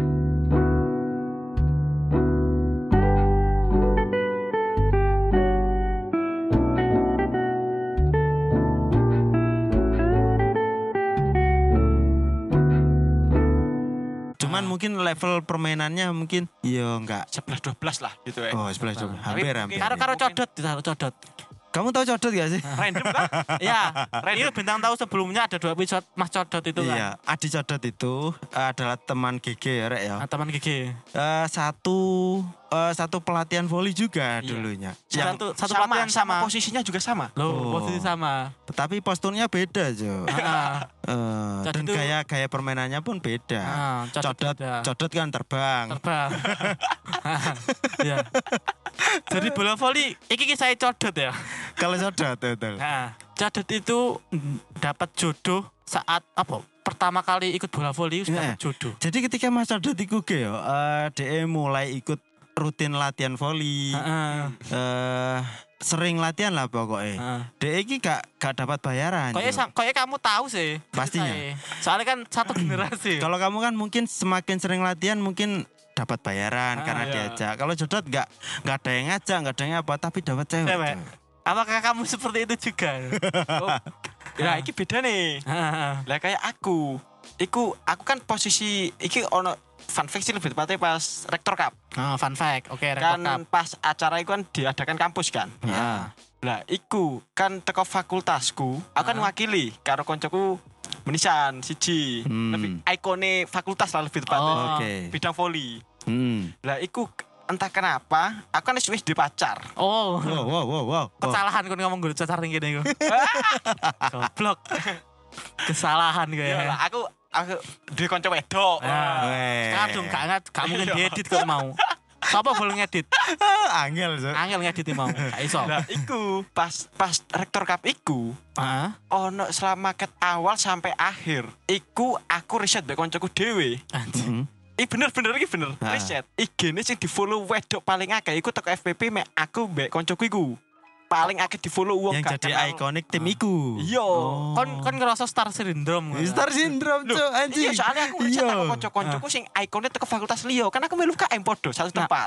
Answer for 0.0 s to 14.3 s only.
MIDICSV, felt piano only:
0, 0, Header, 1, 2, 480
1, 0, Start_track
1, 0, Tempo, 800000
1, 73, Time_signature, 4, 2, 24, 8
1, 8605, End_track
2, 0, Start_track
2, 0, Title_t, "Felt piano"
2, 0, Program_c, 0, 0
2, 0, Control_c, 0, 64, 127
2, 0, Note_on_c, 0, 50, 72
2, 0, Note_on_c, 0, 59, 67
2, 0, Note_on_c, 0, 64, 69
2, 0, Note_on_c, 0, 66, 79
2, 234, Note_off_c, 0, 50, 0
2, 239, Note_off_c, 0, 59, 0
2, 243, Note_off_c, 0, 64, 0
2, 249, Note_off_c, 0, 66, 0
2, 303, Note_on_c, 0, 50, 86
2, 313, Note_on_c, 0, 59, 82
2, 323, Note_on_c, 0, 64, 78
2, 334, Note_on_c, 0, 66, 96
2, 966, Note_off_c, 0, 50, 0
2, 971, Note_off_c, 0, 59, 0
2, 976, Note_off_c, 0, 64, 0
2, 981, Note_off_c, 0, 66, 0
2, 1264, Note_on_c, 0, 50, 76
2, 1274, Note_on_c, 0, 59, 73
2, 1283, Note_on_c, 0, 64, 74
2, 1294, Note_on_c, 0, 66, 81
2, 1744, Note_on_c, 0, 55, 75
2, 1748, Note_off_c, 0, 50, 0
2, 1753, Note_off_c, 0, 59, 0
2, 1754, Note_on_c, 0, 62, 69
2, 1758, Note_off_c, 0, 64, 0
2, 1760, Control_c, 0, 64, 0
2, 1763, Note_off_c, 0, 66, 0
2, 1765, Note_on_c, 0, 78, 64
2, 1774, Note_on_c, 0, 69, 64
2, 1811, Note_off_c, 0, 69, 0
2, 1813, Note_on_c, 0, 71, 80
2, 1882, Control_c, 0, 64, 127
2, 2154, Note_off_c, 0, 55, 0
2, 2159, Note_off_c, 0, 62, 0
2, 2164, Note_off_c, 0, 78, 0
2, 2188, Note_off_c, 0, 71, 0
2, 2222, Note_on_c, 0, 55, 72
2, 2233, Note_on_c, 0, 62, 64
2, 2243, Note_on_c, 0, 66, 66
2, 2253, Note_on_c, 0, 69, 65
2, 2290, Note_off_c, 0, 69, 0
2, 2291, Note_on_c, 0, 71, 77
2, 2885, Note_off_c, 0, 55, 0
2, 2891, Note_off_c, 0, 62, 0
2, 2896, Note_off_c, 0, 66, 0
2, 2920, Note_off_c, 0, 71, 0
2, 3186, Note_on_c, 0, 55, 62
2, 3196, Note_on_c, 0, 62, 56
2, 3205, Note_on_c, 0, 66, 59
2, 3216, Note_on_c, 0, 73, 77
2, 3669, Note_off_c, 0, 55, 0
2, 3674, Note_off_c, 0, 62, 0
2, 3679, Note_off_c, 0, 66, 0
2, 3684, Note_off_c, 0, 73, 0
2, 3902, Note_on_c, 0, 47, 72
2, 3909, Note_on_c, 0, 57, 67
2, 3918, Note_on_c, 0, 61, 65
2, 3920, Control_c, 0, 64, 0
2, 3924, Note_on_c, 0, 62, 66
2, 3932, Note_on_c, 0, 64, 73
2, 4041, Control_c, 0, 64, 127
2, 4067, Note_off_c, 0, 47, 0
2, 4071, Note_off_c, 0, 57, 0
2, 4075, Note_off_c, 0, 61, 0
2, 4078, Note_off_c, 0, 62, 0
2, 4082, Note_off_c, 0, 64, 0
2, 4143, Note_on_c, 0, 47, 74
2, 4150, Note_on_c, 0, 57, 62
2, 4158, Note_on_c, 0, 61, 62
2, 4165, Note_on_c, 0, 62, 67
2, 4172, Note_on_c, 0, 64, 82
2, 4806, Note_off_c, 0, 47, 0
2, 4809, Note_off_c, 0, 57, 0
2, 4813, Note_off_c, 0, 61, 0
2, 4817, Note_off_c, 0, 62, 0
2, 4820, Note_off_c, 0, 64, 0
2, 5103, Note_on_c, 0, 47, 65
2, 5111, Note_on_c, 0, 57, 59
2, 5117, Note_on_c, 0, 61, 57
2, 5126, Note_on_c, 0, 62, 59
2, 5133, Note_on_c, 0, 64, 72
2, 5345, Note_on_c, 0, 46, 77
2, 5347, Note_off_c, 0, 47, 0
2, 5352, Note_off_c, 0, 57, 0
2, 5355, Note_off_c, 0, 61, 0
2, 5356, Note_off_c, 0, 62, 0
2, 5356, Note_on_c, 0, 58, 71
2, 5361, Control_c, 0, 64, 0
2, 5363, Note_off_c, 0, 64, 0
2, 5365, Note_on_c, 0, 62, 70
2, 5375, Note_on_c, 0, 67, 86
2, 5452, Control_c, 0, 64, 127
2, 5755, Note_off_c, 0, 46, 0
2, 5760, Note_off_c, 0, 58, 0
2, 5765, Note_off_c, 0, 62, 0
2, 5769, Note_off_c, 0, 67, 0
2, 5822, Note_on_c, 0, 45, 71
2, 5831, Note_on_c, 0, 57, 62
2, 5840, Control_c, 0, 64, 0
2, 5842, Note_on_c, 0, 61, 67
2, 5852, Note_on_c, 0, 66, 74
2, 5943, Control_c, 0, 64, 127
2, 5987, Note_off_c, 0, 45, 0
2, 5992, Note_off_c, 0, 57, 0
2, 5997, Note_off_c, 0, 61, 0
2, 6002, Note_off_c, 0, 66, 0
2, 6063, Note_on_c, 0, 45, 67
2, 6072, Note_on_c, 0, 57, 69
2, 6081, Note_on_c, 0, 61, 66
2, 6093, Note_on_c, 0, 69, 74
2, 6726, Note_off_c, 0, 45, 0
2, 6730, Note_off_c, 0, 57, 0
2, 6735, Note_off_c, 0, 61, 0
2, 6741, Note_off_c, 0, 69, 0
2, 7022, Note_on_c, 0, 45, 66
2, 7031, Note_on_c, 0, 57, 61
2, 7042, Note_on_c, 0, 61, 57
2, 7051, Note_on_c, 0, 69, 73
2, 7500, Note_on_c, 0, 50, 70
2, 7507, Note_off_c, 0, 45, 0
2, 7507, Note_on_c, 0, 59, 72
2, 7512, Note_off_c, 0, 57, 0
2, 7517, Note_off_c, 0, 61, 0
2, 7519, Note_on_c, 0, 64, 72
2, 7521, Control_c, 0, 64, 0
2, 7522, Note_off_c, 0, 69, 0
2, 7528, Note_on_c, 0, 66, 82
2, 7608, Control_c, 0, 64, 127
2, 7912, Note_off_c, 0, 50, 0
2, 7916, Note_off_c, 0, 59, 0
2, 7921, Note_off_c, 0, 64, 0
2, 7926, Note_off_c, 0, 66, 0
2, 7983, Note_on_c, 0, 50, 85
2, 7993, Note_on_c, 0, 59, 83
2, 8004, Note_on_c, 0, 64, 79
2, 8013, Note_on_c, 0, 69, 96
2, 8605, Note_off_c, 0, 50, 0
2, 8605, Note_off_c, 0, 59, 0
2, 8605, Note_off_c, 0, 64, 0
2, 8605, Note_off_c, 0, 69, 0
2, 8605, End_track
0, 0, End_of_file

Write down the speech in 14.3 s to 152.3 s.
Cuman Ah. mungkin level permainannya mungkin yo enggak 11 12 lah gitu ya. Oh, sebelah coba. Tapi Hampir mungkin- hampir. karo karo codot ditaruh codot Kamu tahu codot gak sih? Random kan? ya ini bintang tahu sebelumnya ada dua episode mas codot itu Iya, kan Adi Codot itu adalah teman GG ya, Rek ya. Ah, teman gigi Eh, satu eh, satu pelatihan volley juga Iya. dulunya. Satu- satu sama, pelatihan sama. posisinya juga sama. loh Oh. posisi sama Tetapi posturnya beda, Jo. Ah, Codot dan itu- gaya gaya permainannya pun beda. ah, codot Codot, beda. codot kan terbang. terbang. Iya. Jadi bola voli iki ki saya codot ya. Kalau codot betul. Nah, codot itu dapat jodoh saat apa? Pertama kali ikut bola voli Iya. dapat jodoh. Jadi ketika Mas Codot iku ge yo, eh DE mulai ikut rutin latihan volley. Heeh. eh sering latihan lah pokoknya. heeh. DE iki gak gak dapat bayaran. Kayaknya kayaknya kamu tahu sih. Pastinya. Soalnya kan satu generasi. Kalau kamu kan mungkin semakin sering latihan mungkin dapat bayaran Ah, karena iya. diajak. Kalau jodot nggak nggak ada yang ngajak, nggak ada yang apa, tapi dapat cewek. Cewek. Jo. Apakah kamu seperti itu juga? Oh. Nah, iki beda nih. Lah kayak aku. Iku aku kan posisi iki ono fun fact sih lebih tepatnya pas rektor cup Oh, fun fact. Oke, kan rektor cup. pas acara itu kan diadakan kampus kan Ya. lah iku kan teko fakultasku aku kan wakili karo koncoku menisan siji Hmm. lebih ikone fakultas lah lebih tepatnya Oh. Oke. bidang voli Hmm. lah iku entah kenapa aku kan wis di pacar Oh. Wow, wow, wow, wow. Kesalahan kon ngomong gue cacar ning kene iku. Goblok. Kesalahan gue ya ya. lah aku aku di konco wedok Ah. Weh. Kadung gak ngat, gak mungkin diedit kok mau. Siapa boleh ngedit? Angel, Cuk. Angel ngedit mau. Gak iso. lah iku pas pas rektor cup iku Heeh. ono selama ket awal sampai akhir iku aku riset mbek koncoku dhewe Anjir. Hmm. Ih bener bener iki bener Ah. riset IG ini sing di follow wedok paling akeh iku teko FPP mek aku mbek koncoku iku paling akeh di follow wong Yang jadi kenal. ikonik tim iku. iya Kon kon ngerasa star syndrome. kan? Star syndrome, Loh, Cuk, anjing. Iya soalnya aku riset Iya. sama konco-koncoku sing ikonnya teko fakultas liyo kan aku melu KM podo satu Nah, tempat